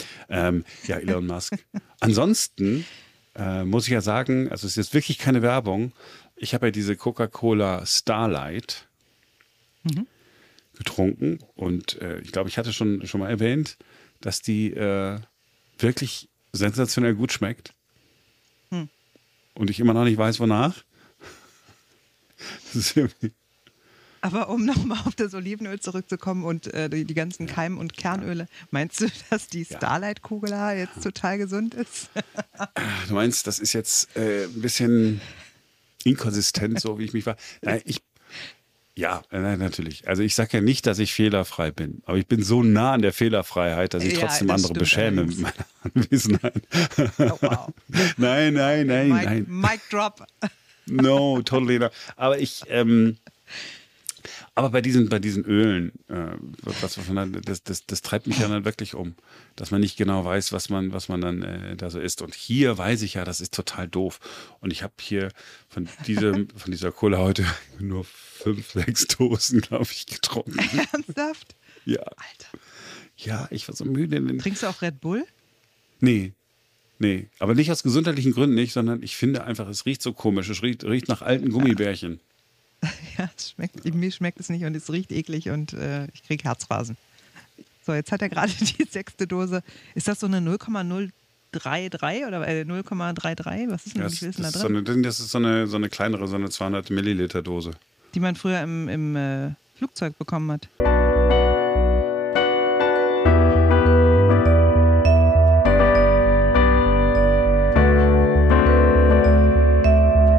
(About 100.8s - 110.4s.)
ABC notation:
X:1
M:4/4
L:1/16
Q:1/4=100
K:Em
V:1 name="Vibraphone"
B6 z4 d4 B2- | B2 z2 B4 d4 e4 | d2 d8 d4 B2- | B2 z2 B4 d4 e4 |]
V:2 name="Grand piano"
[DFBa]3 [DFBf]6- [DFBf] [DFBf]3 [DFBa]3 | [B,EGe]3 [B,EGB]4 [B,EGd]8 z | [B,DGd] [B,DGd]4- [B,DGd] [B,DGd]8 [A,DFd]2- | [A,DFd]3 [A,CDF]4 [A,DFd]8 z |]
V:3 name="Grand piano" clef=bass
B,,4 z12 | E,6 z8 z2 | G,,6 z8 D,2- | D,4 z12 |]
V:4 name="Analog synth bass" clef=bass
B,,,2 B,,,3 z B,,,2 z8 | E,,2 E,,2 E,,2 G,,2 E,,2 E,,2 E,,2 E,,2 | G,,,2 G,,,2 G,,,2 B,,,2 G,,,2 G,,,2 G,,,2 D,,2- | D,,2 D,,2 D,,2 D,,2 D,,2 D,,2 D,,2 D,,2 |]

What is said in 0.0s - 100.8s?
Ähm, ja, Elon Musk. Ansonsten äh, muss ich ja sagen, also es ist jetzt wirklich keine Werbung. Ich habe ja diese Coca-Cola Starlight mhm. getrunken und äh, ich glaube, ich hatte schon, schon mal erwähnt, dass die äh, wirklich sensationell gut schmeckt. Hm. Und ich immer noch nicht weiß, wonach. Das ist irgendwie aber um nochmal auf das Olivenöl zurückzukommen und äh, die, die, ganzen Keim- und Kernöle, meinst du, dass die Starlight-Kugel jetzt total gesund ist? du meinst, das ist jetzt äh, ein bisschen inkonsistent, so wie ich mich war. Nein, ich ja, nein, natürlich. Also ich sage ja nicht, dass ich fehlerfrei bin, aber ich bin so nah an der Fehlerfreiheit, dass ich ja, trotzdem andere beschäme mit meiner Anwesenheit. Oh, wow. nein, nein, nein, Mic, nein. Mic drop. No, totally not. Aber ich, ähm, aber bei diesen, bei diesen Ölen, äh, was, was man, das, das, das treibt mich ja dann wirklich um, dass man nicht genau weiß, was man, was man dann äh, da so isst. Und hier weiß ich ja, das ist total doof. Und ich habe hier von diesem, von dieser Cola heute nur fünf, sechs Dosen, glaube ich, getrunken. Ernsthaft? Ja. Alter. Ja, ich war so müde. Trinkst du auch Red Bull? Nee. Nee, aber nicht aus gesundheitlichen Gründen nicht, sondern ich finde einfach, es riecht so komisch. Es riecht, riecht nach alten Gummibärchen. Ja, es schmeckt, mir schmeckt es nicht und es riecht eklig und äh, ich kriege Herzrasen. So, jetzt hat er gerade die sechste Dose. Ist das so eine 0,033 oder äh, 0,33? Was ist denn, viel ist da drin? So eine, das ist so eine, so eine kleinere, so eine 200 Milliliter Dose. Die man früher im, im äh, Flugzeug bekommen hat.